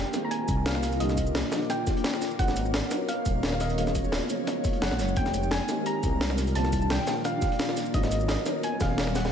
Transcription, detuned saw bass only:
0.48 0.99 C2 medium
1.01 1.34 C2 loud
1.35 1.43 C2 medium
2.39 2.73 G#1 loud
2.74 2.82 G#1 medium
3.26 3.77 D#1 medium
3.78 4.11 D#1 medium
4.13 4.21 D#1 medium
4.82 4.90 F#1 loud
4.91 5.01 A#1 medium
4.99 5.15 F#1 loud
5.17 5.50 F1 loud
5.51 5.60 F1 medium
6.03 6.54 C2 medium
6.56 6.89 C2 loud
6.90 6.98 C2 medium
7.94 8.28 G#1 loud
8.29 8.37 G#1 medium
8.81 9.32 D#1 medium

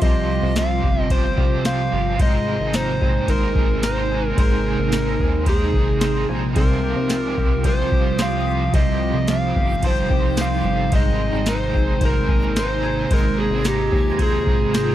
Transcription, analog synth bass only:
0.02 0.40 C2 loud
0.43 0.81 C2 loud
0.83 1.35 G1 medium
1.38 1.89 C2 medium
1.93 2.18 G1 medium
2.20 2.58 G#1 loud
2.60 2.99 G#1 loud
3.01 3.27 G#1 medium
3.28 4.33 G#1 loud
4.38 4.76 G#1 loud
4.79 5.18 G#1 loud
5.19 5.75 D#2 medium
5.74 6.26 G#1 loud
6.29 6.55 A#1 loud
6.56 6.95 C2 loud
6.96 7.35 C2 loud
7.38 7.64 C2 medium
7.64 8.70 C2 loud
8.73 9.13 C2 loud
9.14 9.53 C2 loud
9.56 10.08 G1 medium
10.10 10.62 C2 loud
10.64 10.90 G1 loud
10.92 11.31 G#1 loud
11.33 11.72 G#1 loud
11.74 12.00 G#1 medium
12.01 13.06 G#1 loud
13.11 13.49 G#1 loud
13.51 13.90 G#1 loud
13.92 14.48 D#2 medium
14.47 14.94 G#1 loud

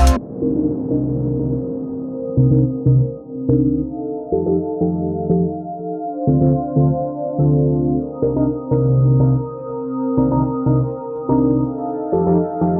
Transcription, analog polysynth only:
0.00 0.16 C4 medium
0.00 0.16 F4 medium
0.00 0.16 A4 loud
0.41 0.52 C3 medium
0.41 0.52 D4 medium
0.41 0.52 D#4 medium
0.41 0.52 A#4 medium
0.55 0.66 C3 medium
0.55 0.66 D4 medium
0.55 0.66 D#4 medium
0.55 0.66 A#4 medium
0.90 1.37 C3 medium
0.90 1.37 D4 medium
0.90 1.37 D#4 medium
0.90 1.37 A#4 medium
1.39 1.53 C3 medium
1.39 1.53 D4 medium
1.39 1.54 D#4 medium
1.39 1.54 A#4 medium
2.37 2.47 C3 medium
2.37 2.47 D4 medium
2.37 2.48 D#4 medium
2.37 2.48 A#4 medium
2.51 2.61 C3 medium
2.51 2.61 D4 medium
2.51 2.61 D#4 medium
2.51 2.61 A#4 loud
2.85 3.00 C3 medium
2.85 3.00 D4 medium
2.85 3.00 D#4 medium
2.85 3.00 A#4 medium
3.48 3.82 C3 medium
3.48 3.82 D4 medium
3.48 3.82 D#4 medium
3.48 3.82 A#4 medium
4.32 4.42 F3 medium
4.32 4.43 D#4 medium
4.32 4.43 G4 medium
4.32 4.43 A4 medium
4.46 4.56 F3 medium
4.46 4.56 D#4 medium
4.46 4.57 G4 medium
4.46 4.57 A4 medium
4.80 5.27 F3 medium
4.80 5.27 D#4 medium
4.80 5.27 G4 medium
4.80 5.27 A4 medium
5.29 5.44 F3 medium
5.29 5.44 D#4 medium
5.29 5.44 G4 medium
5.29 5.44 A4 medium
6.27 6.38 D3 medium
6.27 6.38 C4 medium
6.27 6.38 F4 medium
6.27 6.38 A4 medium
6.41 6.51 D3 medium
6.41 6.52 C4 medium
6.41 6.52 F4 medium
6.41 6.52 A4 loud
6.75 6.90 D3 medium
6.75 6.90 C4 medium
6.75 6.90 F4 medium
6.75 6.90 A4 medium
7.38 7.96 D3 medium
7.38 7.96 C4 medium
7.38 7.97 F4 medium
7.38 7.97 A4 medium
8.22 8.33 C3 medium
8.22 8.33 D4 medium
8.22 8.33 D#4 medium
8.22 8.33 A#4 medium
8.36 8.47 C3 medium
8.36 8.47 D4 medium
8.36 8.47 D#4 medium
8.36 8.47 A#4 medium
8.71 9.17 C3 medium
8.71 9.17 D4 medium
8.71 9.17 D#4 medium
8.71 9.17 A#4 medium
9.19 9.34 C3 medium
9.19 9.34 D4 medium
9.19 9.34 D#4 medium
9.19 9.34 A#4 medium
10.17 10.28 C3 medium
10.17 10.28 D4 medium
10.17 10.28 D#4 medium
10.17 10.28 A#4 medium
10.31 10.42 C3 medium
10.31 10.42 D4 medium
10.31 10.42 D#4 medium
10.31 10.42 A#4 loud
10.66 10.80 C3 medium
10.66 10.80 D4 medium
10.66 10.80 D#4 medium
10.66 10.80 A#4 medium
11.29 11.62 C3 medium
11.29 11.62 D4 medium
11.29 11.62 D#4 medium
11.29 11.62 A#4 medium
12.12 12.23 F3 medium
12.12 12.23 D#4 medium
12.12 12.23 G4 medium
12.12 12.23 A4 medium
12.26 12.37 F3 medium
12.26 12.37 D#4 medium
12.26 12.37 G4 medium
12.26 12.37 A4 medium
12.61 12.79 F3 medium
12.61 12.79 D#4 medium
12.61 12.79 G4 medium
12.61 12.79 A4 medium

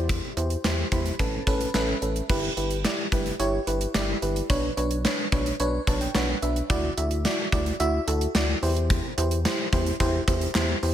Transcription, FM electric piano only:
0.00 0.26 E4 medium
0.00 0.26 G4 medium
0.00 0.26 C5 medium
0.37 0.58 E4 medium
0.37 0.58 G4 medium
0.37 0.58 C5 medium
0.64 0.85 E4 medium
0.64 0.85 G4 medium
0.64 0.85 C5 medium
0.92 1.13 E4 medium
0.92 1.13 G4 medium
0.92 1.13 C5 medium
0.92 1.18 B5 medium
1.19 1.40 C#4 medium
1.19 1.40 A4 medium
1.19 1.40 B4 medium
1.19 1.71 A5 medium
1.47 1.68 C#4 loud
1.47 1.68 A4 medium
1.47 1.68 B4 loud
1.74 1.95 C#4 loud
1.74 1.95 A4 loud
1.74 1.95 B4 loud
1.74 2.26 E5 medium
2.02 2.23 C#4 medium
2.02 2.23 A4 medium
2.02 2.23 B4 medium
2.29 2.50 E4 loud
2.29 2.50 G4 loud
2.29 2.50 B4 loud
2.57 2.78 E4 medium
2.57 2.78 G4 medium
2.57 2.78 B4 medium
2.85 3.06 E4 medium
2.85 3.06 G4 medium
2.85 3.06 D5 medium
3.12 3.33 E4 medium
3.12 3.33 G4 medium
3.12 3.33 B4 medium
3.40 3.61 E4 loud
3.40 3.61 G4 loud
3.40 3.61 C#5 loud
3.67 3.88 E4 medium
3.67 3.88 G4 medium
3.67 3.88 B4 medium
3.95 4.16 E4 medium
3.95 4.16 G4 medium
3.95 4.16 D5 medium
4.22 4.43 E4 medium
4.22 4.43 G4 medium
4.22 4.43 B4 medium
4.50 4.71 D4 loud
4.50 4.71 B4 loud
4.50 4.71 C#5 loud
4.77 4.98 D4 medium
4.77 4.98 B4 medium
4.77 4.98 C#5 medium
5.05 5.26 D4 medium
5.05 5.26 B4 medium
5.05 5.26 C#5 medium
5.32 5.53 D4 medium
5.32 5.53 B4 medium
5.32 5.53 C#5 loud
5.60 5.81 D4 loud
5.60 5.81 B4 loud
5.60 5.81 C#5 loud
5.87 6.08 D4 medium
5.87 6.08 B4 medium
5.87 6.08 C#5 medium
5.87 6.00 A5 medium
6.01 6.14 G5 medium
6.15 6.36 D4 medium
6.15 6.36 B4 medium
6.15 6.36 C#5 loud
6.15 6.40 F#5 medium
6.42 6.63 D4 medium
6.42 6.63 B4 medium
6.42 6.63 E5 medium
6.70 6.91 E4 loud
6.70 6.91 F#4 loud
6.70 6.91 D5 loud
6.97 7.18 E4 medium
6.97 7.18 F#4 medium
6.97 7.18 E5 medium
7.25 7.46 E4 medium
7.25 7.46 F#4 medium
7.25 7.46 D5 medium
7.53 7.73 E4 medium
7.53 7.73 F#4 medium
7.53 7.73 D5 loud
7.80 8.01 E4 loud
7.80 8.01 F#4 loud
7.80 8.01 E5 loud
8.07 8.28 E4 medium
8.07 8.28 F#4 medium
8.07 8.28 A4 medium
8.35 8.56 E4 medium
8.35 8.56 F#4 medium
8.35 8.56 D5 medium
8.63 9.07 E4 medium
8.63 9.07 G4 medium
8.63 9.07 C5 loud
9.18 9.39 E4 medium
9.18 9.39 G4 medium
9.18 9.39 C5 medium
9.45 9.66 E4 medium
9.45 9.66 G4 medium
9.45 9.66 C5 medium
9.73 9.94 E4 medium
9.73 9.94 G4 medium
9.73 9.94 C5 loud
10.00 10.21 E4 loud
10.00 10.21 G4 loud
10.00 10.21 C5 loud
10.28 10.49 E4 medium
10.28 10.49 G4 medium
10.28 10.49 C5 medium
10.55 10.76 E4 medium
10.55 10.76 G4 medium
10.55 10.76 C5 loud
10.83 10.94 E4 medium
10.83 10.94 G4 medium
10.83 10.94 C5 medium

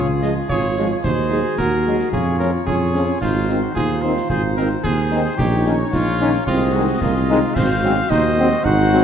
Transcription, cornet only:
0.22 0.34 D#5 medium
0.49 0.87 C#5 loud
0.91 0.97 C#5 medium
1.04 1.54 C5 loud
1.58 2.09 A#4 loud
2.12 2.38 G#4 loud
2.39 2.52 A#4 loud
2.67 3.17 G#4 loud
3.21 3.64 F4 loud
3.63 3.74 F#4 medium
3.75 4.04 G#4 loud
4.02 4.29 C5 loud
4.29 4.42 G#4 loud
4.56 4.69 A#4 loud
4.83 5.22 G#4 loud
5.25 5.37 G#4 loud
5.37 5.71 G4 loud
5.92 6.43 F4 loud
6.47 6.75 F4 loud
6.73 7.02 F#4 loud
7.01 7.57 F4 loud
7.55 8.11 F5 loud
8.10 8.66 D#5 loud
8.64 9.04 F#5 loud

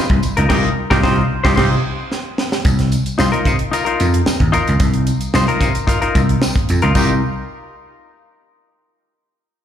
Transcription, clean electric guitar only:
0.37 0.50 D#4 medium
0.37 0.49 F4 medium
0.37 0.48 A#4 medium
0.49 0.69 D#4 loud
0.49 0.68 F4 loud
0.49 0.68 A#4 loud
0.90 1.02 D#4 loud
0.90 1.02 F4 loud
0.90 1.01 A#4 loud
1.03 1.23 D#4 loud
1.03 1.22 F4 loud
1.03 1.22 C5 loud
1.44 1.56 D#4 loud
1.44 1.56 F4 loud
1.44 1.55 C5 loud
1.56 1.76 D#4 loud
1.56 1.75 F4 medium
1.56 1.75 C5 loud
3.18 3.32 D#4 medium
3.18 3.31 F4 medium
3.18 3.32 C5 medium
3.32 3.52 D#4 medium
3.32 3.52 F4 medium
3.32 3.51 A#4 medium
3.71 3.86 D#4 medium
3.71 3.85 F4 medium
3.71 3.84 A#4 medium
3.85 4.06 D#4 medium
3.85 4.06 F4 medium
3.85 4.05 A#4 medium
4.52 4.73 D#4 medium
4.52 4.73 F4 loud
4.52 4.74 A#4 loud
5.34 5.48 D#4 medium
5.34 5.47 F4 medium
5.34 5.48 C5 medium
5.48 5.68 D#4 medium
5.48 5.67 F4 medium
5.48 5.67 A#4 medium
5.87 6.02 D#4 medium
5.87 6.01 F4 medium
5.87 6.00 A#4 medium
6.02 6.22 D#4 medium
6.02 6.21 F4 medium
6.02 6.21 A#4 medium
6.82 6.94 D#4 medium
6.82 6.95 F4 medium
6.82 6.95 A#4 medium
6.95 7.12 D#4 medium
6.95 7.13 F4 medium
6.95 7.13 A#4 loud

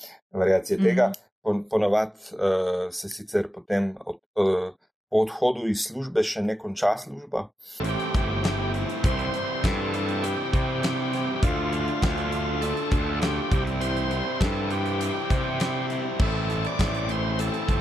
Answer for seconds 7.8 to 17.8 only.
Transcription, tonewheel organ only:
7.89 8.15 G4 medium
8.17 8.72 G4 medium
9.05 9.66 C5 loud
9.64 10.26 A4 loud
10.23 10.51 G4 medium
10.52 10.81 G4 medium
10.82 11.35 G4 medium
11.36 11.43 G4 medium
11.43 12.66 F4 loud
12.61 12.91 A4 medium
12.92 13.20 A4 medium
13.22 13.64 G4 medium
13.80 14.42 C5 loud
14.40 14.71 A4 medium
14.71 15.86 G4 medium
16.22 16.67 A4 medium
16.67 17.12 D5 loud
17.11 17.41 C5 medium
17.39 17.80 A4 medium

